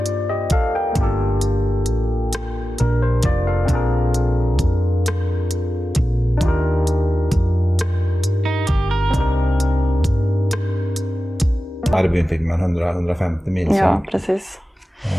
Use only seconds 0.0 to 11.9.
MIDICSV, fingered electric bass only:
0, 0, Header, 1, 2, 480
1, 0, Start_track
1, 0, Tempo, 909091
1, 504, Time_signature, 6, 3, 24, 8
1, 6299, End_track
2, 0, Start_track
2, 0, Title_t, "Fingered electric bass"
2, 0, Program_c, 0, 33
2, 0, Note_on_c, 0, 43, 57
2, 271, Note_off_c, 0, 43, 0
2, 271, Note_on_c, 0, 38, 97
2, 487, Note_off_c, 0, 38, 0
2, 508, Note_on_c, 0, 31, 104
2, 998, Note_off_c, 0, 31, 0
2, 998, Note_on_c, 0, 33, 70
2, 1450, Note_off_c, 0, 33, 0
2, 1479, Note_on_c, 0, 34, 73
2, 1691, Note_off_c, 0, 34, 0
2, 1714, Note_on_c, 0, 29, 93
2, 1928, Note_off_c, 0, 29, 0
2, 1951, Note_on_c, 0, 34, 91
2, 2428, Note_off_c, 0, 34, 0
2, 2428, Note_on_c, 0, 41, 71
2, 3125, Note_off_c, 0, 41, 0
2, 3153, Note_on_c, 0, 34, 84
2, 3368, Note_off_c, 0, 34, 0
2, 3389, Note_on_c, 0, 39, 83
2, 3846, Note_off_c, 0, 39, 0
2, 3867, Note_on_c, 0, 41, 65
2, 4356, Note_off_c, 0, 41, 0
2, 4356, Note_on_c, 0, 43, 73
2, 4569, Note_off_c, 0, 43, 0
2, 4592, Note_on_c, 0, 31, 93
2, 4807, Note_off_c, 0, 31, 0
2, 4828, Note_on_c, 0, 36, 91
2, 5307, Note_off_c, 0, 36, 0
2, 5307, Note_on_c, 0, 43, 63
2, 6031, Note_off_c, 0, 43, 0
2, 6031, Note_on_c, 0, 38, 100
2, 6247, Note_off_c, 0, 38, 0
2, 6269, Note_on_c, 0, 31, 92
2, 6299, Note_off_c, 0, 31, 0
2, 6299, End_track
0, 0, End_of_file